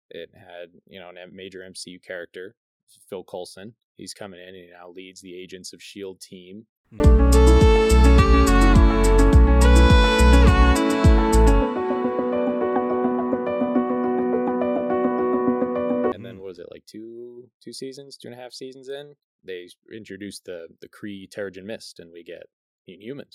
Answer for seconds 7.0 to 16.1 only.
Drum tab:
SH |x-xxx-xxx-xxx-xx|x-xxx-xxx-xxx-xx|----------------|----------------|
BD |o---o---o---o---|o---o---o---o---|----------------|----------------|